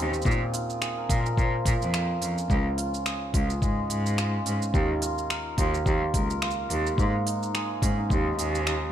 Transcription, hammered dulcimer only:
0.00 0.30 G#2 medium
0.00 4.60 D#3 medium
0.00 0.30 G#3 medium
0.00 2.02 A#3 medium
0.00 2.28 C4 medium
0.00 3.46 D#4 medium
0.00 0.53 F4 medium
0.00 0.81 G#4 medium
0.26 2.55 A#2 medium
0.54 1.09 F4 medium
0.82 3.05 G#4 medium
0.97 1.65 A#4 medium
1.10 1.94 F4 medium
1.38 8.91 F3 medium
1.66 4.49 A#4 medium
1.94 2.77 F4 medium
2.22 4.46 C#4 medium
2.50 4.79 C#3 medium
2.78 3.33 F4 medium
3.06 3.90 G#4 medium
3.34 4.18 F4 medium
3.62 4.79 G#3 medium
3.90 6.93 G#4 medium
4.18 5.02 F4 medium
4.46 7.82 C#4 medium
4.74 8.91 D#3 medium
5.02 5.58 F4 medium
5.30 6.14 A#4 medium
5.58 6.42 F4 medium
5.86 6.70 A#3 medium
6.14 8.91 A#4 medium
6.42 8.91 F4 medium
6.70 8.91 A#3 medium
6.98 8.91 G#2 medium
7.26 7.98 D#4 medium
7.54 8.38 G#4 medium
7.82 8.91 C#4 medium
7.98 8.66 D#4 medium
8.10 8.91 G#3 medium
8.38 8.91 G#4 medium
8.66 8.91 D#4 medium

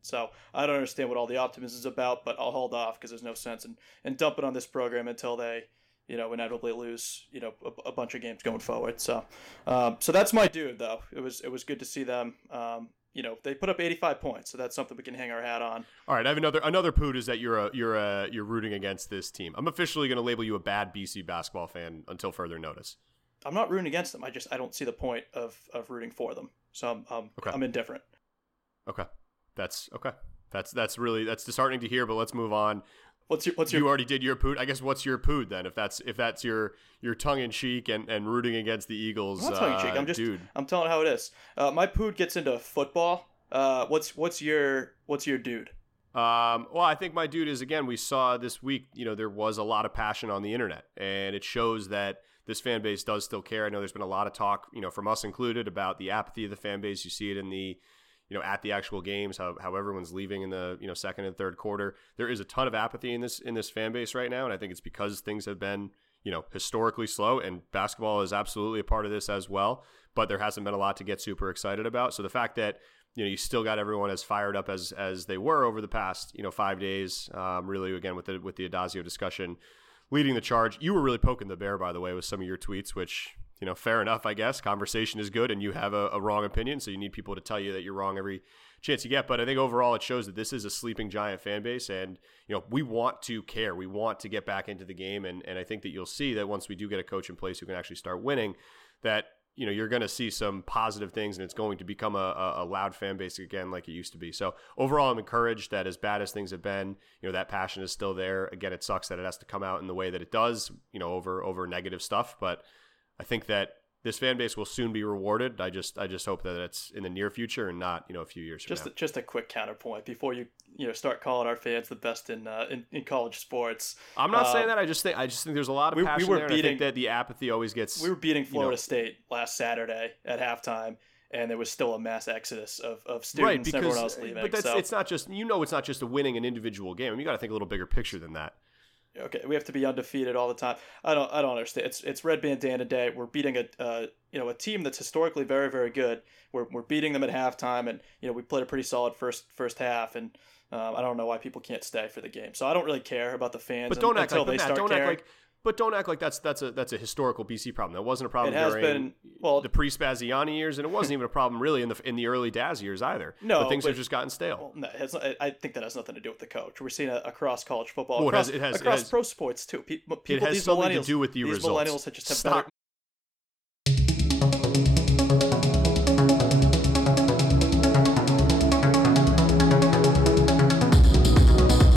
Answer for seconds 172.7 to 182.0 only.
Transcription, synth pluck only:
173.86 173.89 C#3 medium
173.97 174.02 C#2 medium
174.08 174.11 E3 medium
174.19 174.22 C#2 medium
174.30 174.35 C#4 medium
174.41 174.46 C#3 loud
174.52 174.55 C#4 medium
174.63 174.71 B2 loud
174.75 174.78 C#3 medium
174.86 174.91 C#2 medium
174.97 175.00 E3 medium
175.08 175.11 C#2 medium
175.19 175.24 C#4 medium
175.30 175.35 C#3 medium
175.41 175.44 C#4 medium
175.52 175.59 B2 loud
175.63 175.66 C#3 medium
175.74 175.79 C#2 medium
175.85 175.88 E3 medium
175.96 175.99 C#2 medium
176.07 176.12 C#4 medium
176.18 176.23 C#3 loud
176.29 176.32 C#4 medium
176.40 176.47 B2 loud
176.51 176.54 C#3 medium
176.62 176.67 C#2 medium
176.73 176.76 E3 medium
176.84 176.87 C#2 medium
176.95 177.00 C#4 medium
177.06 177.11 C#3 loud
177.17 177.20 C#4 medium
177.28 177.36 B2 loud
177.39 177.42 C#3 medium
177.51 177.55 C#2 medium
177.62 177.64 E3 medium
177.73 177.75 C#2 medium
177.84 177.88 C#4 medium
177.95 177.99 C#3 loud
178.06 178.08 C#4 medium
178.17 178.24 B2 loud
178.28 178.31 C#3 medium
178.39 178.44 C#2 medium
178.50 178.53 E3 medium
178.61 178.64 C#2 medium
178.72 178.77 C#4 medium
178.83 178.88 C#3 loud
178.94 178.97 C#4 medium
179.05 179.12 B2 loud
179.16 179.19 C#3 medium
179.27 179.32 C#2 medium
179.38 179.41 E3 medium
179.49 179.52 C#2 medium
179.60 179.65 C#4 medium
179.71 179.76 C#3 loud
179.82 179.85 C#4 medium
179.93 180.00 B2 loud
180.04 180.07 C#3 medium
180.15 180.20 C#2 medium
180.26 180.29 E3 medium
180.37 180.40 C#2 medium
180.48 180.53 C#4 medium
180.59 180.64 C#3 loud
180.70 180.73 C#4 medium
180.81 180.89 B2 loud
180.92 180.95 C#3 medium
181.03 181.08 C#2 medium
181.14 181.17 D#3 medium
181.25 181.28 C#2 medium
181.36 181.41 C#4 medium
181.47 181.52 C#3 loud
181.58 181.61 C#4 medium
181.69 181.77 B2 loud
181.80 181.83 C#3 medium
181.92 181.96 C#2 medium

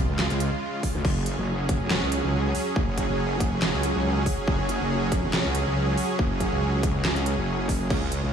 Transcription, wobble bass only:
0.09 0.29 C#2 loud
0.30 0.50 C#2 loud
0.95 1.03 D2 loud
1.05 1.36 F#1 medium
1.38 1.82 F#1 loud
1.82 2.00 F1 loud
2.02 2.21 C#2 loud
2.23 2.53 C#2 loud
2.76 3.07 F#1 loud
3.09 3.53 F#1 loud
3.53 3.71 F1 loud
3.73 3.93 C#2 loud
3.95 4.25 C#2 loud
4.48 4.79 F#1 loud
4.80 5.43 F#1 loud
5.45 5.64 C#2 loud
5.66 5.96 C#2 loud
6.19 6.50 F#1 loud
6.52 7.36 C#2 loud
7.38 7.89 F#1 loud
7.90 8.21 C#2 loud
8.23 8.33 C#2 loud

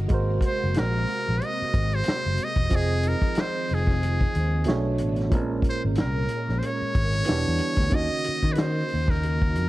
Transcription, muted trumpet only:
0.46 0.80 C5 medium
0.79 1.46 A#4 loud
1.44 1.96 D#5 loud
1.95 2.45 C5 loud
2.44 2.77 D#5 loud
2.76 3.10 G#4 loud
3.08 3.42 A#4 medium
3.41 3.76 C5 loud
3.74 5.02 G#4 medium
5.69 5.83 C5 medium
6.01 6.60 A#4 medium
6.59 6.67 C5 medium
6.66 7.96 C#5 loud
7.95 8.54 D#5 loud
8.53 8.61 B4 medium
8.59 9.12 C5 loud
9.10 9.69 A#4 medium

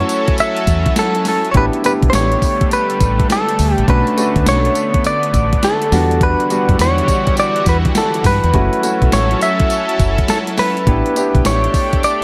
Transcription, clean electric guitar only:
0.00 0.36 C#5 loud
0.40 0.94 E5 loud
0.99 1.27 A4 loud
1.28 1.51 A4 medium
1.51 1.56 C#5 medium
1.57 1.65 B4 loud
1.86 1.92 B4 medium
2.10 2.14 C5 medium
2.15 2.68 C#5 loud
2.73 3.27 B4 loud
3.32 3.73 A4 loud
3.73 3.85 G4 loud
3.90 4.48 B4 loud
4.49 5.06 C#5 loud
5.07 5.66 D5 loud
5.64 6.24 A4 loud
6.23 6.76 B4 loud
6.81 7.35 C#5 loud
7.40 7.69 D5 loud
7.69 7.76 B4 loud
7.98 8.24 A4 loud
8.26 9.13 B4 medium
9.13 9.42 C#5 loud
9.43 10.29 E5 loud
10.30 10.38 A4 medium
10.59 11.46 B4 loud
11.46 12.04 C#5 loud
12.04 12.23 D5 loud

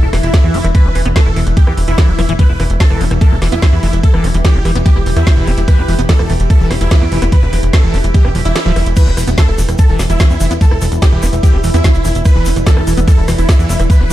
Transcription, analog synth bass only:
0.03 0.10 E1 medium
0.13 0.20 E1 loud
0.23 0.31 E1 loud
0.44 0.51 E2 medium
0.54 0.62 F1 loud
0.64 0.72 E1 medium
0.85 0.92 E1 medium
0.95 1.03 E1 loud
1.06 1.13 E1 medium
1.26 1.33 E1 medium
1.36 1.44 E1 loud
1.47 1.54 E1 medium
1.67 1.75 E1 medium
1.77 1.85 E1 loud
1.88 1.95 E1 medium
2.08 2.16 E1 medium
2.19 2.26 E1 loud
2.29 2.36 E1 medium
2.49 2.57 E1 medium
2.60 2.67 E1 loud
2.70 2.77 E1 medium
2.90 2.98 E1 medium
3.01 3.08 E1 loud
3.11 3.18 E1 medium
3.32 3.39 E1 medium
3.42 3.49 E1 loud
3.52 3.60 E1 medium
3.73 3.80 E2 medium
3.83 3.90 F1 loud
3.93 4.01 E1 medium
4.14 4.21 E1 medium
4.24 4.31 E1 loud
4.34 4.42 E1 medium
4.55 4.62 E1 medium
4.65 4.73 E1 medium
4.75 4.83 E1 medium
4.96 5.03 E1 medium
5.06 5.14 E1 loud
5.16 5.24 E2 loud
5.37 5.44 E1 medium
5.47 5.55 E1 loud
5.58 5.65 E1 medium
5.78 5.86 E1 medium
5.88 5.96 E1 loud
5.99 6.06 E1 loud
6.19 6.27 E1 medium
6.29 6.37 E1 loud
6.40 6.47 E1 medium
6.60 6.68 E1 medium
6.71 6.78 E1 loud
6.81 6.88 E1 loud
7.01 7.09 E2 medium
7.12 7.19 F1 loud
7.22 7.29 E1 medium
7.43 7.50 E1 medium
7.53 7.60 E1 loud
7.63 7.70 E1 medium
7.84 7.91 E1 medium
7.94 8.01 E1 loud
8.04 8.12 E1 medium
8.25 8.32 E1 medium
8.35 8.42 E1 loud
8.45 8.53 E1 medium
8.66 8.73 D1 medium
8.76 8.83 E1 loud
8.86 8.94 E1 medium
9.07 9.14 E1 medium
9.17 9.25 E1 loud
9.27 9.35 E1 medium
9.48 9.55 E1 medium
9.58 9.66 E1 loud
9.69 9.76 E1 medium
9.89 9.97 E1 medium
9.99 10.07 E1 loud
10.10 10.17 E1 loud
10.30 10.38 E2 medium
10.41 10.48 F1 loud
10.51 10.58 E1 medium
10.71 10.79 E1 medium
10.82 10.89 E1 loud
10.92 10.99 E1 medium
11.12 11.20 E1 medium
11.23 11.30 E1 loud
11.33 11.40 E1 medium
11.54 11.61 E1 medium
11.64 11.71 E1 loud
11.74 11.81 E2 medium
11.95 12.02 E1 medium
12.05 12.12 E1 loud
12.15 12.23 E1 medium
12.36 12.43 E1 medium
12.46 12.53 E1 loud
12.56 12.64 E1 loud
12.77 12.84 E1 medium
12.87 12.94 E1 loud
12.97 13.05 E1 medium
13.18 13.25 E1 medium
13.28 13.36 E1 loud
13.38 13.46 E1 medium
13.59 13.66 E2 medium
13.69 13.77 F1 loud
13.80 13.87 E1 medium
14.00 14.07 E1 medium

